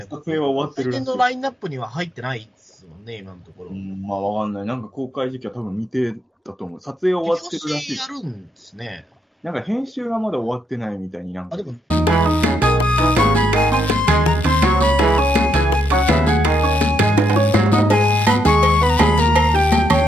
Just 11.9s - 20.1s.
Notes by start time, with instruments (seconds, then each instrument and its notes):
Already playing: fingered electric bass E2
11.90 grand piano D#4 D#5 D#6
12.06 trombone section E3, grand piano G#3 G#4 G#5, flute B5, high bongo, high conga, high timbale, long guiro
12.25 grand piano D#4 D#5 D#6, high conga
12.43 trombone section C#3, high bongo, high conga, high timbale, short guiro, claves
12.61 fingered electric bass B1, trombone section D#3, grand piano G#4 G#5 G#6, flute D#6, high bongo, high conga, high timbale, short guiro
12.80 flute D#6, high bongo, high conga, long guiro
12.98 trombone section E3, grand piano D#4 D#5 D#6, high bongo, high conga, high timbale
13.16 fingered electric bass G#1, trombone section C#3, grand piano B3 B4 B5, flute C#6, high bongo, low bongo, high conga, high timbale, low timbale, short guiro, claves
13.35 grand piano G#4 G#5 G#6, flute B5, high bongo, high conga, short guiro
13.53 trombone section D#3, flute G#5, high bongo, high conga, high timbale, long guiro, claves
13.71 grand piano C4 C5 C6, flute G#5, high conga
13.89 flute C6, high bongo, high conga, high timbale, short guiro
14.07 fingered electric bass D#2, trombone section G#3, grand piano G#4 G#5 G#6, high bongo, high conga, low conga, high timbale, short guiro, claves
14.26 flute A#5, high bongo, high conga, low conga, long guiro
14.44 fingered electric bass D#2, grand piano C4 C5 C6, flute C6, high bongo, high conga, high timbale
14.62 fingered electric bass C#2, trombone section F#3, flute C#6, high bongo, low bongo, high conga, high timbale, low timbale, short guiro, claves
14.80 grand piano C#4 C#5 C#6, flute B5, high bongo, high conga, short guiro
14.99 trombone section E3, grand piano G#3 G#4 G#5, high bongo, high conga, high timbale, long guiro
15.17 grand piano C#4 C#5 C#6, flute G#5, high conga
15.35 trombone section C#3, high bongo, high conga, high timbale, short guiro, claves
15.53 fingered electric bass C#2, trombone section E3, grand piano G#4 G#5 G#6, high bongo, high conga, high timbale, short guiro
15.72 flute G#5, high bongo, high conga, long guiro
15.90 trombone section F#3, grand piano C#4 C#5 C#6, flute F#5, high bongo, high conga, high timbale
16.08 fingered electric bass D#2, trombone section C#3, grand piano B3 B4 B5, flute E5, high bongo, low bongo, high conga, high timbale, low timbale, short guiro, claves
16.26 grand piano G#4 G#5 G#6, flute F#5, high bongo, high conga, short guiro
16.44 trombone section D#3, flute G#5, high bongo, high conga, high timbale, long guiro, claves
16.63 grand piano C#4 C#5 C#6, high conga
16.81 high bongo, high conga, high timbale, short guiro
16.99 fingered electric bass G#2, trombone section G#3, grand piano G#4 G#5 G#6, high bongo, high conga, low conga, high timbale, short guiro, claves
17.17 low bongo, high conga, high timbale, long guiro
17.30 high timbale
17.36 grand piano C#4 C#5 C#6, low bongo, high conga
17.53 fingered electric bass G#2, trombone section F#3, low bongo, high conga, low timbale, short guiro, claves
17.66 low timbale
17.72 grand piano D#4 D#5 D#6, flute F#5, low bongo, high conga, short guiro
17.78 low timbale
17.90 grand piano G#3 G#4 G#5, flute G#5, cowbell, high conga, low agogo, long guiro
18.09 high conga
18.27 grand piano B3 B4 B5, flute B5, cowbell, high conga, low timbale, low agogo, short guiro, claves
18.45 fingered electric bass D#2, grand piano G#3 G#4 G#5, flute C#6, cowbell, high conga, short guiro
18.63 cowbell, high conga, low agogo, long guiro
18.81 grand piano B3 B4 B5, flute B5, high conga
18.90 flute A#5
18.97 fingered electric bass D#2, grand piano G#3 G#4 G#5, flute B5, cowbell, high conga, low timbale, low agogo, short guiro, claves
19.18 grand piano A#3 A#4 A#5, flute A#5, cowbell, high conga, short guiro
19.35 cowbell, high conga, low agogo, long guiro, claves
19.54 grand piano G4 G5 G6, flute G5, high conga
19.72 cowbell, high conga, low timbale, low agogo, short guiro
19.90 fingered electric bass D#2, grand piano C#4 C#5 C#6, flute G5, high conga, low conga, low agogo, short guiro, claves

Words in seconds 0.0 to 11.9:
撮影は終わってる最近のラインナップには入ってないですもんね、今のところ。うん、まあわかんない。なんか公開時期は多分未定だと思う。撮影は終わってるらしいや。るんですね。なんか編集がまだ終わってないみたいになんかあ、でも、